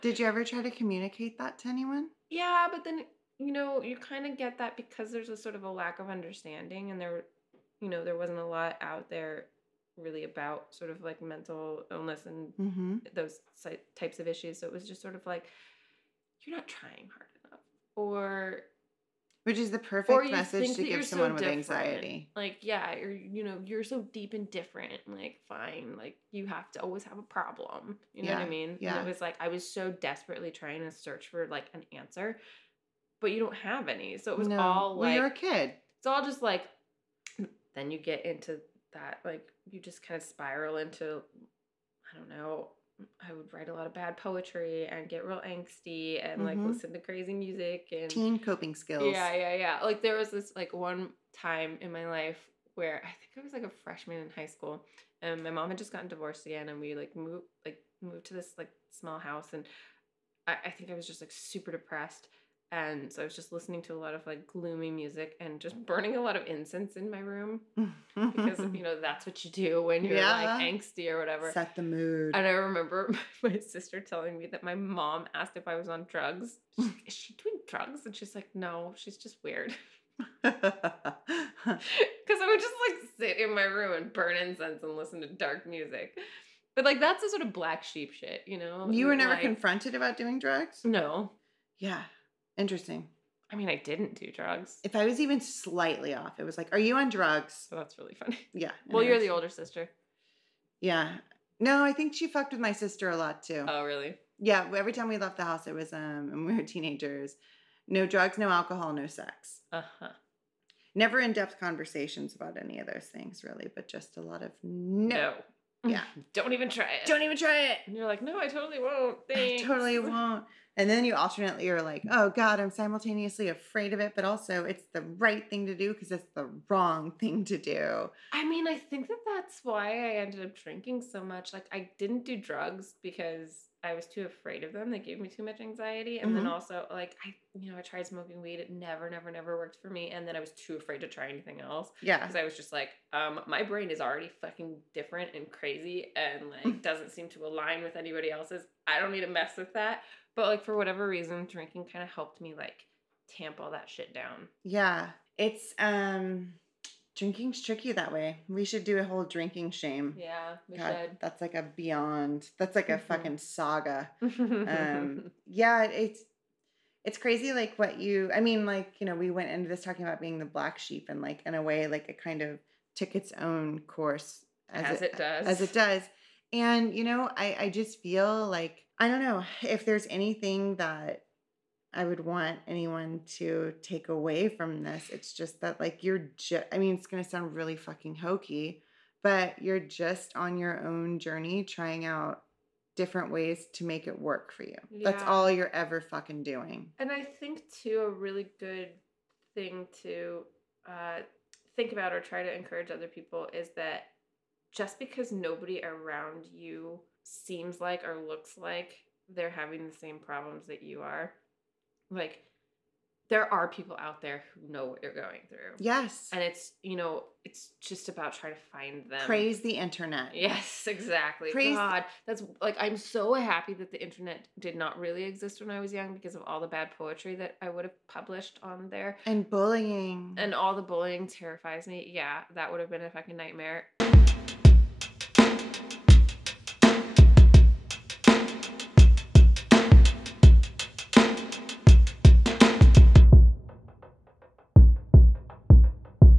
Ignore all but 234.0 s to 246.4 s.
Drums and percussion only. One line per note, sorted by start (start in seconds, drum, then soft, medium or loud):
234.13 kick medium
234.27 closed hi-hat medium
234.48 closed hi-hat soft
234.65 kick loud
234.65 closed hi-hat medium
235.01 closed hi-hat medium
235.21 closed hi-hat medium
235.35 snare loud
235.35 closed hi-hat medium
235.59 closed hi-hat soft
235.74 closed hi-hat medium
235.91 closed hi-hat soft
236.09 kick medium
236.09 closed hi-hat medium
236.29 closed hi-hat soft
236.46 closed hi-hat medium
236.67 closed hi-hat medium
236.82 snare loud
236.82 closed hi-hat medium
237.16 kick loud
237.16 closed hi-hat medium
237.37 kick loud
237.37 closed hi-hat soft
237.54 kick loud
237.54 closed hi-hat medium
237.91 closed hi-hat medium
238.10 closed hi-hat medium
238.24 snare loud
238.24 closed hi-hat medium
238.48 closed hi-hat soft
238.63 closed hi-hat medium
238.80 closed hi-hat soft
238.98 kick medium
238.98 closed hi-hat medium
239.17 closed hi-hat soft
239.35 kick medium
239.35 closed hi-hat medium
239.56 closed hi-hat medium
239.71 snare loud
239.71 closed hi-hat medium
239.92 kick medium
240.05 closed hi-hat medium
240.26 closed hi-hat soft
240.43 kick loud
240.43 closed hi-hat medium
240.63 closed hi-hat soft
240.79 closed hi-hat medium
240.99 closed hi-hat medium
241.13 snare loud
241.13 closed hi-hat medium
241.37 closed hi-hat soft
241.52 closed hi-hat medium
241.69 closed hi-hat soft
241.87 kick medium
241.87 closed hi-hat medium
242.07 closed hi-hat soft
242.25 kick medium
242.25 closed hi-hat medium
242.46 snare soft
242.46 closed hi-hat medium
242.60 snare loud
242.60 closed hi-hat loud
242.81 kick medium
242.81 closed hi-hat soft
242.95 kick loud
242.95 closed hi-hat medium
243.15 kick medium
243.15 closed hi-hat soft
243.33 kick medium
243.33 closed hi-hat medium
243.69 closed hi-hat medium
243.88 closed hi-hat soft
244.02 closed hi-hat medium
244.27 closed hi-hat soft
244.42 closed hi-hat medium
244.58 closed hi-hat soft
244.76 kick medium
244.76 closed hi-hat medium
244.96 closed hi-hat soft
245.14 kick medium
245.14 closed hi-hat medium
245.35 closed hi-hat soft
245.50 closed hi-hat medium
245.70 kick medium
245.84 closed hi-hat medium
246.05 closed hi-hat soft
246.22 kick loud
246.22 closed hi-hat medium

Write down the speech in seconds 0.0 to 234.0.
Did you ever try to communicate that to anyone? Yeah, but then you know you kind of get that because there's a sort of a lack of understanding, and there, you know, there wasn't a lot out there really about sort of like mental illness and Mm-hmm. those types of issues. So it was just sort of like, you're not trying hard enough, or Which is the perfect message to give so someone with anxiety. Like, yeah, you're you know you're so deep and different. Like, fine, like you have to always have a problem. You know what I mean? yeah. And it was like I was so desperately trying to search for like an answer, but you don't have any. So it was no. all well, like you're a kid. it's all just like then you get into that like you just kind of spiral into i don't know i would write a lot of bad poetry and get real angsty and like Mhm. listen to crazy music and Teen coping skills. yeah yeah yeah like there was this like one time in my life where i think i was like a freshman in high school and my mom had just gotten divorced again and we like moved like moved to this like small house and I, I think i was just like super depressed and so i was just listening to a lot of like gloomy music and just burning a lot of incense in my room because you know that's what you do when you're Yeah. like angsty or whatever set the mood. and i remember my sister telling me that my mom asked if i was on drugs She's like, is she doing drugs and she's like no she's just weird because i would just like sit in my room and burn incense and listen to dark music but like that's the sort of black sheep shit you know you were never Like- confronted about doing drugs? no Yeah. Interesting. i mean i didn't do drugs If I was even slightly off, it was like, Are you on drugs? so that's really funny Yeah. well you're the older sister Yeah. No, I think she fucked with my sister a lot too. oh really Yeah, every time we left the house, it was um, when we were teenagers. No drugs, no alcohol, no sex. uh-huh Never in depth conversations about any of those things, really, but just a lot of no. no Yeah. Don't even try it. Don't even try it. And you're like, no, I totally won't. I totally won't. And then you alternately are like, oh God, I'm simultaneously afraid of it, but also it's the right thing to do because it's the wrong thing to do. I mean, I think that that's why I ended up drinking so much. Like, I didn't do drugs because I was too afraid of them. They gave me too much anxiety. And then Mhm. also, like, I, you know, I tried smoking weed. It never, never, never worked for me. And then I was too afraid to try anything else Yeah. because I was just like, um, my brain is already fucking different and crazy and like doesn't seem to align with anybody else's. I don't need to mess with that. But like, for whatever reason, drinking kind of helped me like tamp all that shit down. Yeah. It's um drinking's tricky that way. We should do a whole drinking shame. Yeah, we God, that's like a beyond that's like a Mhm. fucking saga. um yeah it's it's crazy like what you i mean like you know we went into this talking about being the black sheep and like in a way like it kind of took its own course as, it, does. as it does and you know i i just feel like i don't know if there's anything that i would want anyone to take away from this. It's just that like you're just i mean it's going to sound really fucking hokey but you're just on your own journey trying out different ways to make it work for you. That's all you're ever fucking doing. And I think too a really good thing to uh, think about or try to encourage other people is that just because nobody around you seems like or looks like they're having the same problems that you are, like there are people out there who know what you're going through. yes And it's, you know, it's just about trying to find them. praise the internet Yes, exactly. Praise- God, that's like I'm so happy that the internet did not really exist when I was young because of all the bad poetry that I would have published on there. and bullying And all the bullying terrifies me. Yeah, that would have been a fucking nightmare.